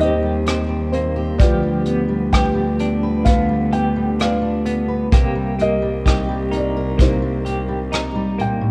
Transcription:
0.00 1.41 D#2 medium
0.00 1.34 D#3 medium
0.00 0.22 G3 medium
0.00 0.93 A#3 medium
0.00 0.46 C4 medium
0.00 0.91 C4 medium
0.00 0.45 D#4 soft
0.00 1.16 G4 medium
0.00 1.41 G4 medium
0.00 1.37 G4 medium
0.00 0.44 A#4 medium
0.00 0.91 C5 medium
0.00 0.96 D#5 loud
0.00 closed hi-hat soft
0.23 0.68 G3 medium
0.46 1.49 C4 medium
0.46 1.34 D#4 soft
0.46 cross-stick medium
0.46 closed hi-hat medium
0.69 1.63 G3 medium
0.92 1.49 A#3 soft
0.92 1.34 C4 medium
0.92 1.40 C5 medium
0.92 closed hi-hat soft
1.16 3.03 G4 medium
1.38 5.14 D2 medium
1.38 3.24 D3 medium
1.38 5.12 F3 medium
1.38 2.34 G4 medium
1.38 2.35 B4 medium
1.38 2.35 D5 medium
1.38 kick medium
1.38 closed hi-hat medium
1.43 3.23 F4 medium
1.63 2.08 G3 medium
1.86 2.79 B3 soft
1.86 3.26 B3 soft
1.86 closed hi-hat soft
2.08 2.55 G3 medium
2.32 4.18 F4 medium
2.32 3.72 G4 medium
2.32 3.26 B4 medium
2.32 3.29 G5 medium
2.32 kick medium
2.32 cross-stick medium
2.32 closed hi-hat medium
2.55 3.48 G3 medium
2.79 3.71 B3 soft
2.79 4.18 D4 medium
2.79 closed hi-hat soft
3.03 4.87 B4 medium
3.25 5.06 D3 medium
3.25 4.64 B3 medium
3.25 4.22 B4 medium
3.25 3.73 F5 medium
3.25 kick medium
3.25 closed hi-hat medium
3.49 3.96 G3 medium
3.73 4.64 B3 medium
3.73 5.13 G4 medium
3.73 4.20 G5 medium
3.73 closed hi-hat soft
3.96 4.41 G3 soft
4.19 5.21 D4 medium
4.19 5.07 F4 medium
4.19 4.86 F5 medium
4.19 cross-stick medium
4.19 closed hi-hat medium
4.24 5.10 B4 medium
4.42 5.35 G3 medium
4.65 5.06 B3 soft
4.65 5.12 B3 soft
4.65 closed hi-hat soft
4.88 5.06 B4 medium
5.12 8.70 C2 medium
5.12 6.98 C3 medium
5.12 5.57 A#3 medium
5.12 6.04 G4 medium
5.12 kick medium
5.12 closed hi-hat medium
5.35 5.81 G3 medium
5.59 6.97 A#3 medium
5.59 6.50 A#3 medium
5.59 6.99 G4 medium
5.59 7.43 A#4 medium
5.59 6.56 D#5 loud
5.59 closed hi-hat medium
5.82 6.28 G3 medium
6.06 7.91 D#4 soft
6.06 7.44 G4 medium
6.06 kick medium
6.06 cross-stick medium
6.06 closed hi-hat medium
6.29 7.21 G3 medium
6.51 7.45 A#3 medium
6.51 7.91 D#4 medium
6.51 closed hi-hat soft
6.57 7.02 D5 medium
6.77 8.70 A#4 medium
6.98 8.70 C3 medium
6.98 8.37 A#3 medium
6.98 8.70 D#4 medium
6.98 8.70 G4 medium
6.98 8.36 C5 medium
6.98 kick medium
6.98 closed hi-hat medium
7.22 7.67 G3 medium
7.45 8.70 A#3 soft
7.45 8.70 G4 medium
7.45 closed hi-hat soft
7.68 8.14 G3 soft
7.92 8.70 D#4 medium
7.92 cross-stick medium
7.92 closed hi-hat medium
8.15 8.70 G3 medium
8.38 8.61 A#2 medium
8.38 8.70 A#3 soft
8.38 8.70 G5 medium
8.38 closed hi-hat soft
8.61 8.70 A2 medium

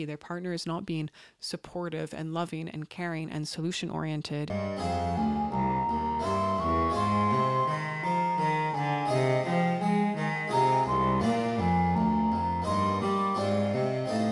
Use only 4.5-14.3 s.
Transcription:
4.50 4.78 G2 medium
4.50 4.81 G2 medium
4.50 4.75 D#4 soft
4.50 4.76 G4 soft
4.50 4.77 C5 soft
4.50 4.79 D#5 medium
4.77 5.14 C4 medium
4.77 6.20 G#4 medium
4.77 6.21 C5 medium
4.77 5.18 F5 medium
4.81 5.14 F2 medium
4.81 5.19 F2 medium
5.17 5.50 D2 medium
5.17 5.52 D2 medium
5.17 5.51 G#5 medium
5.52 5.85 C2 medium
5.52 5.89 C2 medium
5.52 6.26 A#5 medium
5.89 6.27 D#2 medium
5.89 6.22 D#2 medium
6.19 6.91 A#3 medium
6.19 6.92 E4 medium
6.19 6.92 C5 medium
6.24 6.56 G2 medium
6.24 6.60 G2 medium
6.24 6.62 C6 loud
6.58 6.92 E2 medium
6.58 6.96 E2 medium
6.58 6.95 C#6 medium
6.90 9.03 G#3 medium
6.90 9.04 F4 medium
6.90 9.05 C5 medium
6.94 7.27 G#2 medium
6.94 7.34 G#2 medium
6.94 7.75 C6 loud
7.31 7.64 C3 medium
7.31 7.67 C3 medium
7.68 8.05 D#3 medium
7.68 8.00 D#3 medium
8.03 8.39 F3 medium
8.03 8.36 F3 medium
8.03 8.75 A#5 medium
8.38 8.71 D#3 medium
8.38 8.75 D#3 medium
8.74 9.07 D3 medium
8.74 9.10 D3 medium
8.74 9.12 G#5 loud
9.05 9.80 G#3 medium
9.05 10.47 D#4 medium
9.05 10.48 D#5 medium
9.10 9.42 C3 medium
9.10 9.46 C3 medium
9.10 9.46 D#5 medium
9.45 9.78 F3 medium
9.45 9.81 F3 medium
9.45 9.83 G5 loud
9.81 10.14 G#3 medium
9.81 10.16 G#3 medium
9.81 10.28 G#5 medium
10.17 10.52 D#3 medium
10.17 10.49 D#3 medium
10.48 11.19 G#3 medium
10.48 11.20 F4 medium
10.48 11.21 D#5 medium
10.52 10.87 C3 medium
10.52 10.85 C3 medium
10.52 10.86 A#5 loud
10.88 11.25 C2 medium
10.88 11.21 C2 medium
10.88 11.23 C6 loud
11.20 11.62 A#2 medium
11.20 12.61 A#3 medium
11.20 12.62 F4 medium
11.20 12.63 D5 medium
11.20 11.61 F5 medium
11.25 11.57 A#2 medium
11.60 11.92 F2 medium
11.60 11.97 F2 medium
11.60 11.97 G#5 loud
11.95 12.34 D2 medium
11.95 12.29 D2 medium
11.95 12.65 A#5 medium
12.32 12.64 F2 medium
12.32 12.67 F2 medium
12.62 13.34 A#3 medium
12.62 13.35 D#4 medium
12.62 13.36 D#5 medium
12.62 13.01 C6 loud
12.67 13.00 G2 medium
12.67 13.05 G2 medium
13.01 13.35 G3 medium
13.01 13.38 G3 medium
13.01 13.40 D6 loud
13.34 14.04 C4 medium
13.34 14.07 F4 medium
13.34 14.08 C5 medium
13.34 13.75 D5 medium
13.39 13.76 G#2 medium
13.39 13.72 G#2 medium
13.74 14.07 C3 medium
13.74 14.10 C3 medium
13.74 14.12 D#5 medium
14.06 14.31 C4 medium
14.06 14.31 D#4 medium
14.06 14.31 A4 medium
14.10 14.31 A2 medium
14.10 14.31 F5 medium

